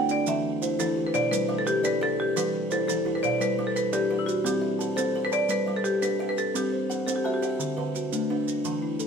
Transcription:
Already playing: kalimba D4 E4 F#4 A4, marimba F#5
0.09 kalimba D4, marimba D5, maracas
0.26 kalimba D3 E3, marimba E5, maracas
0.62 kalimba E4 C5, maracas
0.79 kalimba E3 E4, marimba A4, maracas
0.96 kalimba G4
1.07 marimba B4
1.14 kalimba B2 C5, marimba D5, maracas
1.31 kalimba G3, marimba B4, maracas
1.49 kalimba G3 E5
1.58 marimba A4
1.66 marimba G4, kalimba B4, maracas
1.83 kalimba D4 A4 D5, marimba B4, maracas
2.02 kalimba G4 B4, marimba A4
2.19 kalimba G4, marimba G4
2.36 kalimba E3 G3, marimba B4, maracas
2.53 kalimba G4
2.71 kalimba E4 C5, marimba A4, maracas
2.88 kalimba E3 E4, marimba A4, maracas
3.05 kalimba E4 G4
3.15 marimba B4
3.23 kalimba B2 C5, marimba D5, maracas
3.40 kalimba G3, marimba B4, maracas
3.59 kalimba G3
3.67 marimba A4
3.76 kalimba B4, marimba B4, maracas
3.93 kalimba D4 A4 D5, marimba G4, maracas
4.10 kalimba G4 B4
4.19 marimba E4
4.26 marimba F#4, kalimba G4, maracas
4.44 kalimba G3 C4, marimba G4, maracas
4.62 kalimba E5
4.79 kalimba C5 A5, maracas
4.96 kalimba C4 C5, marimba A4, maracas
5.16 kalimba C5
5.25 marimba B4
5.32 kalimba G4 A5, marimba D5, maracas
5.49 kalimba G3, marimba B4, maracas
5.66 kalimba G3 E5
5.77 marimba A4
5.84 marimba G4, maracas
6.02 kalimba D4 G4, marimba B4, maracas
6.19 kalimba G4 E5
6.29 marimba B4
6.37 kalimba G4, marimba A4, maracas
6.54 kalimba G3 C4, marimba G4, maracas
6.72 kalimba C5
6.90 kalimba C5 F#5, maracas
7.07 kalimba C4 C5, marimba A4, maracas
7.16 marimba G4
7.24 marimba F#4, kalimba E5 A5
7.34 marimba G4
7.42 kalimba G4 C5, maracas
7.59 kalimba D3, maracas
7.77 kalimba D3 B4
7.95 kalimba F#4, maracas
8.12 kalimba A3 D4, maracas
8.30 kalimba D4 B4
8.47 kalimba D4, maracas
8.65 kalimba D3 E3, maracas
8.82 kalimba E4
9.00 kalimba A4, maracas

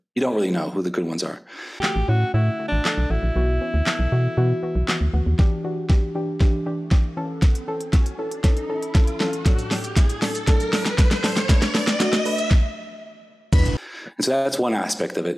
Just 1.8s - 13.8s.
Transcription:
Already playing: alto saxophone G4
1.83 synth pluck D3 A3 F#4, snare, clap
1.96 fm bass A1
2.08 fm bass A2, synth pluck D3 A3 C#4, alto saxophone F#4
2.34 fm bass A2, synth pluck D3 A3 F#4, alto saxophone E4
2.59 synth pluck D3 A3 F#4
2.68 alto saxophone D4
2.72 fm bass A1
2.85 synth pluck D3 A3 A4, snare, clap
2.97 fm bass B1
3.10 fm bass A1, synth pluck D3 A3 F#4, alto saxophone E4
3.23 fm bass A#1
3.35 fm bass B1, synth pluck E3 B3 F#4
3.61 synth pluck E3 B3 C#4
3.74 fm bass D2
3.86 synth pluck E3 B3 A4, snare, clap
3.99 fm bass B1
4.12 fm bass B2, synth pluck E3 B3 F#4
4.37 fm bass B2, synth pluck E3 B3 F#4
4.63 synth pluck E3 B3 F#4
4.76 fm bass B1
4.88 synth pluck E3 B3 F#4, snare, clap
5.01 fm bass D2
5.13 fm bass D2, synth pluck E3 B3 F#4
5.26 fm bass D#2
5.39 synth pluck E3 D4 G4, kick, snare, riser
5.64 synth pluck E3 D4 F#4
5.90 synth pluck E3 D4 G4, kick, snare
6.15 synth pluck E3 D4 G4
6.41 synth pluck E3 D4 G4, kick, snare
6.66 synth pluck E3 D4 G4
6.91 synth pluck E3 D4 G4, kick, snare
7.17 synth pluck E3 C#4 A4
7.42 kick, snare, closed hi-hat
7.55 closed hi-hat
7.67 synth pluck E3 C#4 A4
7.80 closed hi-hat
7.93 synth pluck E3 C#4 F#4, kick, snare, closed hi-hat
8.06 closed hi-hat
8.18 synth pluck E3 C#4 A4
8.31 closed hi-hat
8.44 synth pluck E3 C#4 A4, kick, snare, closed hi-hat
8.57 closed hi-hat
8.69 synth pluck E3 C#4 A4
8.82 closed hi-hat
8.95 synth pluck E3 C#4 A4, kick, snare, closed hi-hat
9.07 closed hi-hat
9.20 synth pluck E3 C#4 A4, snare
9.33 closed hi-hat
9.46 synth pluck A2 F#3 D4 A4, kick, snare, closed hi-hat, shaker
9.59 closed hi-hat, shaker
9.71 synth pluck A2 F#3 D4 A4, snare, open hi-hat, shaker
9.84 closed hi-hat, shaker
9.96 synth pluck A2 F#3 D4 E4, kick, snare, closed hi-hat, shaker
10.09 closed hi-hat, shaker
10.22 synth pluck A2 F#3 D4 A4, snare, open hi-hat, shaker
10.35 closed hi-hat, shaker
10.47 synth pluck A2 F#3 D4 A4, kick, snare, closed hi-hat, shaker
10.60 closed hi-hat, shaker
10.73 synth pluck A2 F#3 D4 A4, snare, open hi-hat, shaker
10.86 snare, closed hi-hat, shaker
10.98 synth pluck A2 F#3 D4 A4, kick, snare, closed hi-hat, shaker
11.11 snare, closed hi-hat, shaker
11.24 synth pluck A2 F#3 D4 A4, snare, open hi-hat, shaker
11.36 snare, closed hi-hat, shaker
11.49 synth pluck A3 D4 B4, kick, snare, closed hi-hat, shaker
11.62 snare, closed hi-hat, shaker
11.74 synth pluck A3 D4 B4, snare, open hi-hat, shaker
11.87 snare, closed hi-hat, shaker
12.00 synth pluck A3 D4 F#4, snare, closed hi-hat, shaker
12.13 snare, closed hi-hat, shaker
12.25 synth pluck A3 D4 B4, open hi-hat, shaker
12.38 closed hi-hat, shaker
12.51 kick, snare
13.52 fm bass E2, synth pluck G3 D4 E4 B4, digital synth lead B4, kick, closed hi-hat, crash, impact, shaker
13.66 closed hi-hat, shaker

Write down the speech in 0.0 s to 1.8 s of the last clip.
you don't really know who the good ones are.